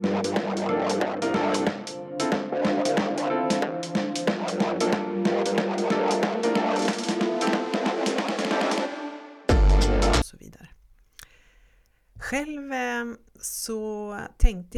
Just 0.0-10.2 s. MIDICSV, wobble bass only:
0, 0, Header, 1, 2, 480
1, 0, Start_track
1, 0, Tempo, 652174
1, 1228, Time_signature, 4, 2, 24, 8
1, 7520, End_track
2, 0, Start_track
2, 0, Title_t, "Wobble bass"
2, 0, Program_c, 0, 39
2, 27, Note_on_c, 0, 43, 91
2, 153, Note_off_c, 0, 43, 0
2, 177, Note_on_c, 0, 43, 97
2, 253, Note_off_c, 0, 43, 0
2, 267, Note_on_c, 0, 31, 101
2, 493, Note_off_c, 0, 31, 0
2, 508, Note_on_c, 0, 29, 102
2, 873, Note_off_c, 0, 29, 0
2, 897, Note_on_c, 0, 36, 86
2, 1213, Note_off_c, 0, 36, 0
2, 1857, Note_on_c, 0, 38, 92
2, 2073, Note_off_c, 0, 38, 0
2, 2096, Note_on_c, 0, 36, 98
2, 2413, Note_off_c, 0, 36, 0
2, 3146, Note_on_c, 0, 31, 96
2, 3512, Note_off_c, 0, 31, 0
2, 3536, Note_on_c, 0, 34, 103
2, 3613, Note_off_c, 0, 34, 0
2, 3867, Note_on_c, 0, 43, 96
2, 3993, Note_off_c, 0, 43, 0
2, 4016, Note_on_c, 0, 43, 94
2, 4093, Note_off_c, 0, 43, 0
2, 4106, Note_on_c, 0, 31, 102
2, 4332, Note_off_c, 0, 31, 0
2, 4346, Note_on_c, 0, 29, 98
2, 4712, Note_off_c, 0, 29, 0
2, 4734, Note_on_c, 0, 36, 88
2, 5052, Note_off_c, 0, 36, 0
2, 5697, Note_on_c, 0, 29, 98
2, 5913, Note_off_c, 0, 29, 0
2, 5935, Note_on_c, 0, 29, 102
2, 6152, Note_off_c, 0, 29, 0
2, 6175, Note_on_c, 0, 41, 95
2, 6507, Note_off_c, 0, 41, 0
2, 6986, Note_on_c, 0, 31, 96
2, 7453, Note_off_c, 0, 31, 0
2, 7466, Note_on_c, 0, 34, 92
2, 7520, Note_off_c, 0, 34, 0
2, 7520, End_track
0, 0, End_of_file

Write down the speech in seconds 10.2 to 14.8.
så vidare. Själv eh, så tänkte